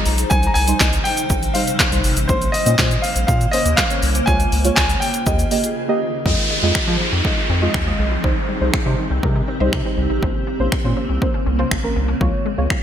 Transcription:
Already playing: F3 G#3 D#4 F4 G#4 C5 D#5 A#5
0.06 B1, open hi-hat, shaker
0.18 closed hi-hat, shaker
0.30 C2 C3 G3 D#4 C5 G#5, kick, shaker
0.43 A#5, closed hi-hat, shaker
0.54 C2 G#5, open hi-hat, shaker
0.68 G3 D#4 C5, closed hi-hat, shaker
0.80 C2 G3 D#4 D#5, kick, snare, clap, shaker
0.93 closed hi-hat, shaker
1.04 G5, open hi-hat, shaker
1.17 closed hi-hat, shaker
1.30 A#1, kick, shaker
1.43 closed hi-hat, shaker
1.54 G3 D#4 C5 F5, open hi-hat, shaker
1.67 closed hi-hat, shaker
1.80 kick, snare, clap, shaker
1.92 C2 G3 D#4 C5, closed hi-hat, shaker
2.04 G#1, open hi-hat, shaker
2.17 A1, closed hi-hat, shaker
2.28 A#1 C#3 A#3 C#4 C5, kick, shaker
2.42 closed hi-hat, shaker
2.52 D#5, open hi-hat, shaker
2.66 A#2 A#3 C#4 D#5, closed hi-hat, shaker
2.79 A#2 A#3 C#4 C5, kick, snare, clap, shaker
2.91 closed hi-hat, shaker
3.02 F5, open hi-hat, shaker
3.16 A#1, closed hi-hat, shaker
3.27 A#2 F5, kick, shaker
3.41 closed hi-hat, shaker
3.51 A#3 C#4 C5 D#5, open hi-hat, shaker
3.66 D#2, closed hi-hat, shaker
3.76 F5, kick, snare, clap, shaker
3.90 A#3 C#4 C#5, closed hi-hat, shaker
4.03 C2, open hi-hat, shaker
4.15 closed hi-hat, shaker
4.26 C#2 G#3 F4 C#5 G#5, kick, shaker
4.40 closed hi-hat, shaker
4.52 C#2, open hi-hat, shaker
4.64 G#3 F4 C#5, closed hi-hat, shaker
4.76 C#2 G#5, kick, snare, clap, shaker
4.90 closed hi-hat, shaker
5.00 G5, open hi-hat, shaker
5.14 closed hi-hat, shaker
5.26 D#2 A#3 G4 D#5, kick, shaker
5.39 closed hi-hat, shaker
5.51 A#3 G4 D#5, open hi-hat, shaker
5.64 closed hi-hat, shaker
5.88 A#3 G4 D#5
6.25 F2 F3 G#3 C4 D#4 F4 G#4 D#5, kick, downlifter
6.51 G#3
6.63 F2 G#3 F4 D#5
6.75 F3, finger snap, kick
6.88 F3 G#3 F4 C5
7.00 F3
7.12 F2 C4
7.25 G#3 F4 D#5, kick
7.37 D#4
7.50 F2 C4
7.62 G#3 F4 D#5
7.74 D#2 F3, finger snap, kick
7.87 G#3 C4 F4 D#5
7.99 B1 G#3
8.12 D#4
8.24 C2 C3 D#3 G3 D#4 G4 C5, kick
8.49 G3
8.61 C2 G3 D#4 C5
8.74 C3, finger snap, kick
8.86 C3 G3 D#4 C5 D#5
8.98 D#3
9.11 C2 C4
9.23 C3 G3 D#4 A#4, kick
9.36 D#4
9.48 C4
9.60 C2 G3 D#4 C5 D#5
9.73 C3 D#3, finger snap, kick
9.85 G3 C4 D#4 C5
9.98 C2 G3
10.10 A1 D#4
10.22 A#1 C#3 F3 A#3 C#4 C5, kick
10.47 A#3
10.60 A#1 A#3 C#4 C5
10.72 A#2, finger snap, kick
10.84 A#2 A#3 C#4 F4 C5
10.97 F3
11.09 C2 C4
11.21 A#3 C#4 C5, kick
11.34 C#4
11.46 C2 C4
11.59 A#3 C#4 F4 C5
11.71 A#1 F3, finger snap, kick
11.83 A#3 C4 C#4 A#4
11.96 C2 A#3
12.08 C#4
12.21 C#2 C#3 F3 G#3 C#4 F4 G#4 C#5, kick
12.46 G#3
12.58 C#2 G#3 F4 C#5
12.70 C#3, finger snap, kick

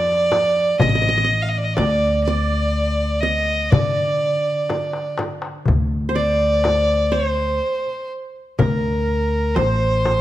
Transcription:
Already playing: F2 D5
0.32 darbuka tek, frame drum
0.80 A1 D#5, frame drum, darbuka dum
0.89 D#5
0.95 D#5
1.02 D#5
1.09 D#5
1.18 D#5
1.24 D#5
1.29 darbuka ka
1.42 F5
1.49 D#5
1.58 D5
1.65 D#5
1.74 D2 D5, darbuka tek, frame drum
2.24 D5
3.00 darbuka ka
3.20 D#5
3.71 D3 D5, frame drum, darbuka dum
4.69 darbuka tek, frame drum
4.93 darbuka ka
5.18 darbuka tek, frame drum
5.42 darbuka ka
5.66 D2, darbuka dum, frame drum
6.09 C5
6.15 D5
6.64 darbuka tek, frame drum
7.12 C5
7.86 darbuka ka
8.59 D2 A#4, darbuka dum, frame drum
9.55 A1 C5, darbuka tek, frame drum
10.05 darbuka tek, frame drum

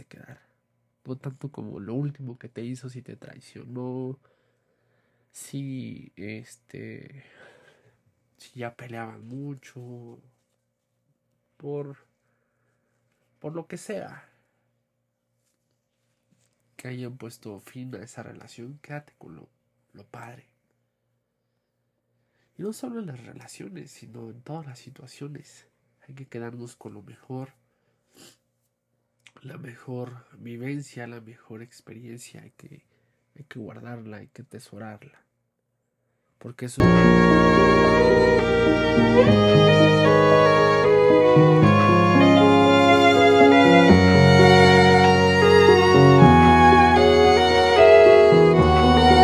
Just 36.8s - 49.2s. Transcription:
Already playing: C#5
36.80 A#1 A#4
37.04 A#2
37.30 D#4
37.57 G4
37.84 D#5
37.97 B4
38.10 G4
38.36 G4 A#4
38.66 D#4
38.84 G4
38.97 A#2
39.26 G#2 G#4 D#5
39.54 D#3
39.68 A#4
39.80 D#4
40.05 G#4 B4 C#5
40.32 D#5
40.45 A#4
40.58 G#4
40.83 G#4 B4
41.10 D#4
41.23 F#4
41.36 D#3
41.62 G#2 F4 C#5
41.88 F3
42.15 C#4
42.20 D#5
42.37 F4 G#4 F5
42.66 C#5
42.91 G#4
43.15 G#4 B4
43.41 C#4
43.50 B4 F5
43.65 F3
43.88 F#2 A#4 F#5
44.14 C#3
44.39 F#4
44.65 C#5
44.90 F#5
45.04 A#5
45.15 C#5
45.42 G#4 A#4
45.68 F#4
45.80 F#4
45.94 C#3
46.21 E2 G#5
46.47 E3
46.72 F#4
46.96 G#4 C#5 F#5
47.24 F#5
47.36 A#4
47.51 C#5
47.76 G#4 A#4 E5
48.06 F#4
48.32 E3
48.56 D#2 F#4 F#5
48.83 B3
48.97 A#4
49.10 F#4 B4

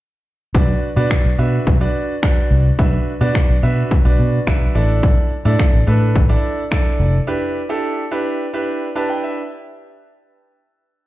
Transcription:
0.54 B1 D4 F#4 B4 D5, kick
0.96 B2 D4 F#4 B4 D5
1.11 finger snap, kick
1.25 B1
1.38 B2 D4 F#4 B4 E5
1.67 B1, kick
1.81 D4 F#4 B4 D5
2.22 D4 F#4 B4 D5, finger snap, kick
2.51 C2
2.79 B1 D4 F#4 B4 E5, kick
3.21 B2 D4 F#4 B4 D5
3.35 finger snap, kick
3.49 B1
3.63 B2 D4 F#4 B4 E5
3.91 kick
4.05 B1 D4 F#4 B4 D5
4.19 B2
4.47 B1 D4 F#4 B4 E5, finger snap, kick
4.75 A1 D4 E4 A4 D5
5.03 kick
5.45 A2 D4 E4 A4 D5
5.59 finger snap, kick
5.73 A1
5.87 A2 D4 E4 A4 B4
6.16 A1, kick
6.29 D4 E4 A4 D5
6.71 D4 E4 A4 D5, finger snap, kick
7.00 F1
7.27 D4 E4 G4 B4
7.69 D4 E4 G4 A4
8.11 D4 E4 G4 B4
8.53 D4 E4 G4 B4
8.95 D4 E4 G4 B4 A5
9.10 G5
9.24 E5

